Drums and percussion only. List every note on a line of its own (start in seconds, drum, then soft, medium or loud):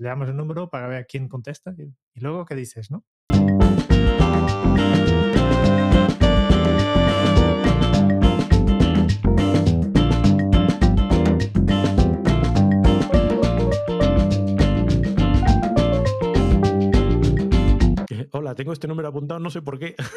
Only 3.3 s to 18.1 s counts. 3.32 closed hi-hat medium
3.32 high conga medium
3.32 low conga medium
3.32 shekere medium
3.48 claves medium
3.61 kick medium
3.61 open hi-hat medium
3.61 low conga medium
3.61 shekere soft
3.78 snare medium
3.78 closed hi-hat soft
3.90 kick medium
3.90 closed hi-hat medium
3.90 claves medium
3.90 shekere medium
4.06 kick medium
4.06 closed hi-hat soft
4.18 kick medium
4.18 snare medium
4.18 closed hi-hat soft
4.18 low conga medium
4.18 shekere soft
4.33 snare soft
4.33 closed hi-hat soft
4.33 high conga medium
4.47 closed hi-hat medium
4.47 claves medium
4.47 shekere medium
4.63 high conga medium
4.75 open hi-hat medium
4.75 high conga medium
4.75 low conga medium
4.75 claves medium
4.75 shekere soft
4.94 snare medium
5.06 closed hi-hat medium
5.06 shekere medium
5.21 closed hi-hat soft
5.21 high conga medium
5.33 snare medium
5.33 closed hi-hat medium
5.33 high conga medium
5.33 claves medium
5.33 shekere soft
5.51 snare medium
5.51 closed hi-hat soft
5.62 closed hi-hat medium
5.62 high conga medium
5.62 low conga medium
5.62 shekere medium
5.78 closed hi-hat soft
5.78 claves medium
5.91 kick medium
5.91 closed hi-hat medium
5.91 high conga medium
5.91 low conga medium
5.91 shekere soft
6.08 snare medium
6.08 closed hi-hat soft
6.21 kick medium
6.21 snare soft
6.21 closed hi-hat medium
6.21 claves medium
6.21 shekere medium
6.36 kick medium
6.36 closed hi-hat soft
6.36 high conga medium
6.49 kick medium
6.49 snare medium
6.49 closed hi-hat soft
6.49 low conga medium
6.49 shekere soft
6.65 snare soft
6.65 high conga medium
6.78 closed hi-hat medium
6.78 claves medium
6.78 shekere medium
6.95 closed hi-hat soft
7.07 open hi-hat medium
7.07 high conga medium
7.07 low conga medium
7.07 claves medium
7.07 shekere soft
7.25 snare medium
7.36 kick medium
7.36 closed hi-hat medium
7.36 shekere loud
7.64 snare medium
7.64 closed hi-hat medium
7.64 high conga loud
7.64 claves medium
7.64 shekere soft
7.81 snare medium
7.93 closed hi-hat medium
7.93 high conga medium
7.93 low conga medium
7.93 shekere loud
8.10 claves medium
8.22 kick medium
8.22 open hi-hat medium
8.22 high conga medium
8.22 low conga medium
8.22 shekere soft
8.39 snare medium
8.39 closed hi-hat soft
8.50 kick medium
8.50 snare soft
8.50 closed hi-hat medium
8.50 claves medium
8.50 shekere medium
8.67 kick medium
8.67 closed hi-hat soft
8.67 high conga medium
8.80 kick medium
8.80 snare medium
8.80 closed hi-hat soft
8.80 low conga medium
8.80 shekere soft
8.95 snare soft
8.95 closed hi-hat soft
8.95 high conga medium
9.09 closed hi-hat medium
9.09 claves medium
9.09 shekere loud
9.38 open hi-hat medium
9.38 high conga medium
9.38 low conga medium
9.38 claves medium
9.38 shekere soft
9.54 snare medium
9.66 closed hi-hat medium
9.66 shekere medium
9.82 closed hi-hat soft
9.82 high conga medium
9.95 snare medium
9.95 closed hi-hat medium
9.95 high conga medium
9.95 claves medium
9.95 shekere soft
10.10 snare medium
10.10 closed hi-hat soft
10.24 closed hi-hat medium
10.24 high conga medium
10.24 low conga medium
10.24 shekere medium
10.39 closed hi-hat soft
10.39 claves medium
10.53 kick medium
10.53 closed hi-hat medium
10.53 high conga medium
10.53 low conga medium
10.53 shekere soft
10.68 snare medium
10.68 closed hi-hat soft
10.81 kick medium
10.81 closed hi-hat medium
10.81 claves medium
10.81 shekere medium
10.97 kick medium
10.97 closed hi-hat soft
10.97 high conga medium
11.10 kick medium
11.10 snare medium
11.10 closed hi-hat soft
11.10 low conga medium
11.10 shekere soft
11.26 high conga loud
11.40 closed hi-hat medium
11.40 claves medium
11.40 shekere medium
11.55 closed hi-hat soft
11.55 high conga medium
11.68 open hi-hat medium
11.68 high conga medium
11.68 low conga medium
11.68 claves medium
11.68 shekere soft
11.84 snare medium
11.98 kick medium
11.98 closed hi-hat medium
11.98 shekere medium
12.13 high conga medium
12.25 snare medium
12.25 closed hi-hat medium
12.25 high conga loud
12.25 claves medium
12.25 shekere soft
12.43 snare medium
12.55 closed hi-hat medium
12.55 high conga medium
12.55 low conga medium
12.55 shekere medium
12.71 claves medium
12.84 kick medium
12.84 open hi-hat medium
12.84 high conga medium
12.84 low conga medium
12.84 shekere soft
13.00 snare medium
13.00 closed hi-hat soft
13.13 kick medium
13.13 crash medium
13.13 claves medium
13.13 shekere medium
13.30 high conga medium
13.30 shekere soft
13.42 snare medium
13.42 closed hi-hat soft
13.42 shekere medium
13.58 snare soft
13.58 closed hi-hat soft
13.58 shekere soft
13.71 closed hi-hat medium
13.71 claves medium
13.71 shekere medium
13.88 closed hi-hat soft
13.88 shekere soft
14.01 closed hi-hat soft
14.01 high conga medium
14.01 low conga medium
14.01 claves medium
14.01 shekere medium
14.17 kick medium
14.17 snare soft
14.17 shekere soft
14.30 closed hi-hat medium
14.30 high conga medium
14.30 shekere medium
14.47 closed hi-hat soft
14.47 shekere soft
14.59 kick medium
14.59 snare medium
14.59 closed hi-hat medium
14.59 high conga medium
14.59 claves medium
14.59 shekere medium
14.75 high conga medium
14.75 shekere soft
14.89 snare soft
14.89 closed hi-hat medium
14.89 low conga medium
14.89 shekere medium
15.03 snare soft
15.03 closed hi-hat soft
15.03 high conga medium
15.03 claves medium
15.03 shekere soft
15.18 closed hi-hat soft
15.18 high conga medium
15.18 low conga medium
15.18 shekere medium
15.34 kick medium
15.34 snare soft
15.34 shekere soft
15.45 kick medium
15.45 closed hi-hat medium
15.45 claves medium
15.45 shekere medium
15.63 closed hi-hat soft
15.63 high conga medium
15.63 shekere soft
15.77 snare medium
15.77 closed hi-hat soft
15.77 low conga medium
15.77 shekere medium
15.93 snare soft
15.93 closed hi-hat soft
15.93 shekere soft
16.05 closed hi-hat medium
16.05 claves medium
16.05 shekere medium
16.22 closed hi-hat soft
16.22 shekere soft
16.34 open hi-hat medium
16.34 high conga medium
16.34 low conga medium
16.34 claves medium
16.34 shekere medium
16.51 kick medium
16.51 closed hi-hat soft
16.51 shekere soft
16.64 closed hi-hat medium
16.64 high conga medium
16.64 shekere medium
16.81 shekere soft
16.93 kick medium
16.93 snare medium
16.93 closed hi-hat medium
16.93 high conga medium
16.93 claves medium
16.93 shekere medium
17.10 shekere soft
17.23 snare soft
17.23 closed hi-hat medium
17.23 low conga medium
17.23 shekere medium
17.37 closed hi-hat soft
17.37 high conga medium
17.37 claves medium
17.37 shekere soft
17.52 kick medium
17.52 open hi-hat medium
17.52 high conga medium
17.52 low conga medium
17.52 shekere medium
17.68 kick medium
17.68 closed hi-hat soft
17.68 shekere soft
17.80 kick medium
17.80 closed hi-hat medium
17.80 claves medium
17.80 shekere medium
17.97 high conga medium
17.97 shekere soft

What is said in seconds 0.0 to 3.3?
Le damos el número para ver a quién contesta y, y luego, ¿qué dices, no?